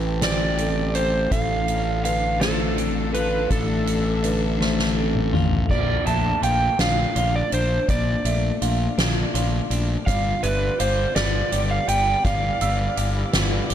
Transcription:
Already playing: A1 A2 E3 A3 C4 G4 B4 A5
0.22 G3 C5 D5, snare, closed hi-hat
0.58 C4 A4, closed hi-hat
0.95 G4 C5, closed hi-hat
1.31 A1 A2 D4 F4 A4 F5, kick, closed hi-hat
1.68 closed hi-hat
2.05 D3 B4 F5, closed hi-hat
2.41 A3 A4 C5, snare, closed hi-hat
2.78 C4 A4, closed hi-hat
3.14 F4 B4, closed hi-hat
3.50 A1 A2 A4 E5, kick, closed hi-hat
3.87 closed hi-hat
4.24 D3 B4, closed hi-hat
4.60 A3 C5, snare
4.79 snare
4.97 C4 A4
5.15 mid tom
5.33 F4, mid tom
5.52 floor tom
5.69 A#1 A#2 A3 D4 D5, kick, crash
6.05 A#1 A3 E5 A5, closed hi-hat
6.42 A#1 F4 F5 G5, closed hi-hat
6.79 A#1 D4 F5, snare, closed hi-hat
7.16 A#1 F4 D5, closed hi-hat
7.36 D5
7.52 A#1 D4 C5, closed hi-hat
7.89 A#1 A#2 D5, kick, closed hi-hat
8.25 A#1 A3 E5, closed hi-hat
8.62 A#1 F4 F5, closed hi-hat
8.98 A#1 D4, snare, closed hi-hat
9.34 A#1 F4 D5, closed hi-hat
9.70 A#1 D4, closed hi-hat
10.06 G1 G2 G3 F4 D5 F5, kick, closed hi-hat
10.43 G1 G3 B4 E5, closed hi-hat
10.79 G1 G4 C5 F5, closed hi-hat
11.15 G1 B3 D5, snare, closed hi-hat
11.52 G1 G4 D5, closed hi-hat
11.71 F5
11.88 G1 B3 G5, closed hi-hat
12.25 G1 G2 E3 D5 F5, kick, closed hi-hat
12.61 G1 G3 E6, closed hi-hat
12.97 G1 G4 F5, closed hi-hat
13.33 G1 B3, snare, closed hi-hat
13.70 G1 G4 D5, closed hi-hat

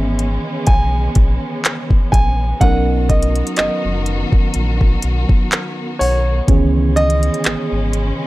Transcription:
Already playing: G#1 C#3 D#3 E3 G#3 B3 C#4 G#4 E5
0.19 closed hi-hat
0.67 B1 G#5, kick, closed hi-hat
1.15 A#1, kick, closed hi-hat
1.65 clap, closed hi-hat
1.90 kick
2.12 A#1 G#5, kick, closed hi-hat
2.60 B1 D#3 F#3 B3 C#4 D#4 F#4 A#4 D#5 F#5, kick, closed hi-hat
3.09 D#5, kick, closed hi-hat
3.23 closed hi-hat
3.36 closed hi-hat
3.47 closed hi-hat
3.56 F#1 D#5, clap, closed hi-hat
3.85 F#1
4.06 closed hi-hat
4.32 kick
4.54 A#1, closed hi-hat
4.81 kick
5.02 B1, closed hi-hat
5.29 kick
5.52 clap, closed hi-hat
5.99 B1 C#5 F#5, open hi-hat
6.47 C#2 C#3 D#3 E3 G#3 B3 C#4 G#4, kick, closed hi-hat
6.96 D#5, closed hi-hat
7.10 closed hi-hat
7.23 closed hi-hat
7.34 closed hi-hat
7.44 G#1, clap, closed hi-hat
7.72 G#1
7.93 closed hi-hat

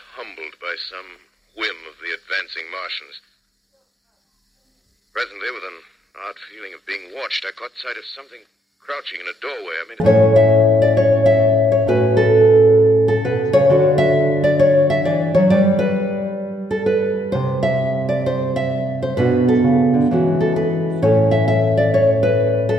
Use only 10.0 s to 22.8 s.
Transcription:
10.04 A2 C#4 E4 A4 C#5
10.36 E5
10.82 D5
10.97 C#5
11.26 E5
11.72 C#5
11.87 A2 C#4 F#4 B4
12.17 A4
13.08 A4
13.24 B2 B4
13.53 C#3 C#5
13.69 D3 D4 F#4 A4
13.98 E5
14.44 D5
14.59 C#5
14.90 E5
15.05 E3 D5
15.35 F#3 C#5
15.50 G3 G4 B4 D5
15.79 B4
16.71 A4
16.86 B4
17.32 C3 C5
17.63 E5
18.09 D5
18.26 C5
18.56 E5
19.02 C5
19.17 B2 B3 D4 F#4 B4
19.48 A4
19.64 C#3
19.94 D3
20.11 E3 G#3 C#4 F#4
20.41 A4
20.56 B4
21.02 A2 C#4 E4 A4 C#5
21.31 E5
21.48 E5
21.77 D5
21.94 C#5
22.23 B4
22.69 A4

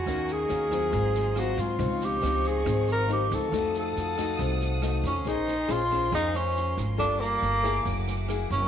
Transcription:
Already playing: F#4 G#5
0.06 D#2 D#3 A#3 C#4 F#4 A#4 D#5 C#6, kick, cross-stick, snare
0.28 snare
0.33 G#4
0.49 D#2 A#3 C#4 F#4, snare
0.71 F#3 C4 F4, kick, cross-stick, snare
0.92 G#1 G#2 F5 C6, kick, snare
1.14 snare
1.35 F#3 C4 F4, cross-stick, snare
1.40 F#4
1.57 G#2 F4, kick, snare
1.78 C#2 C#3 F3 C4 D#4 D#5 C#6, kick, snare
2.01 G4, snare
2.21 C#2 F3 C4 D#4, cross-stick, snare
2.44 G#4, kick, snare
2.65 G#1 G#2 F3 C4 D#4, kick, cross-stick, snare
2.87 snare
2.92 A#4
3.08 F3 C4 D#4, snare
3.13 G4
3.31 C#2 A4, kick, snare
3.49 F2 F3 A4 F5 F#5 D#6, kick, cross-stick, snare
3.53 A3 D#4 F#4
3.74 snare
3.79 A4
3.96 F2, snare
4.17 A3 D#4 F#4, kick, cross-stick, snare
4.39 C2 C3, kick, snare
4.61 snare
4.82 A3 D#4 F#4, cross-stick, snare
5.04 F2 C#4, kick, snare
5.24 A#1 A#3 C#4 D#4 G#4 A#4 C5 G#5 C6, kick, snare
5.48 snare
5.68 A#1 C#4 F4 G#4 C5, cross-stick, snare
5.90 C#4 G#4 C5, kick, snare
6.11 F2 F3 C#4 D#4 G#4 C5, kick, cross-stick, snare
6.34 C#4, snare
6.56 snare
6.77 G#1, kick, snare
6.98 G1 G3 A#3 D4 F4 A4 F5 G5 A5 D6, kick, cross-stick, snare
7.20 A#3, snare
7.42 G1, snare
7.62 A#3 E4 G#4, kick, cross-stick, snare
7.83 F#1 F#3 G#4 E5 F#5, kick, snare
8.07 snare
8.28 A#3 E4 G#4, cross-stick, snare
8.50 F#1 C#4, kick, snare

